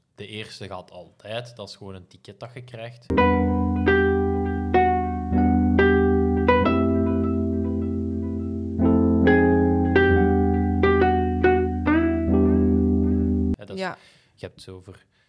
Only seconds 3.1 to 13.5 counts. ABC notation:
X:1
M:4/4
L:1/16
Q:"Swing 16ths" 1/4=69
K:Flyd
V:1 name="Hollow-body jazz guitar"
B3 G4 ^F4- F G3 B | e12 _A3 G- | G3 G ^F2 F2 E8 |]
V:2 name="Tine electric piano"
[E,,G,B,D^f]6 z4 [E,,G,B,Df]4 z2 | [F,,^G,A,CE=G]6 z4 [F,,A,CEA]2 [F,,_A,C_Eg]4 | [E,,^F,G,B,D^f]6 z4 [E,,G,B,DG]4 z2 |]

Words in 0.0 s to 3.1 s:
De eerste gaat altijd. Dat is gewoon een ticket dat je krijgt.